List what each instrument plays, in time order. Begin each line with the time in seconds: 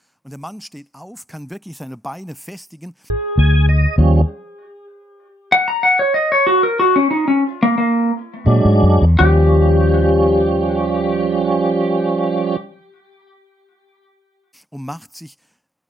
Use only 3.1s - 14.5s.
Already playing: electric slide guitar G#4
3.38 fingered electric bass D2, tonewheel organ G#5
3.69 tonewheel organ D#5
3.98 fingered electric bass D#2, tonewheel organ F3 G3 C#4
5.52 electric slide guitar F#5
5.68 electric slide guitar A#5
5.83 electric slide guitar F#5
5.99 electric slide guitar C#5
6.14 electric slide guitar D#5
6.32 electric slide guitar C#5
6.47 electric slide guitar F#4
6.63 electric slide guitar A#4
6.79 electric slide guitar F#4
6.96 electric slide guitar C#4
7.11 electric slide guitar D#4
7.28 electric slide guitar C#4
7.63 electric slide guitar A#3
7.78 electric slide guitar A#3
8.46 fingered electric bass A#2, tonewheel organ F#3 G#3 D4
8.65 fingered electric bass G#2
8.83 fingered electric bass F#2
9.02 fingered electric bass E2
9.19 fingered electric bass D#2, tonewheel organ F3 G3 C#4, electric slide guitar G4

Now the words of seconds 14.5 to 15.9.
und macht sich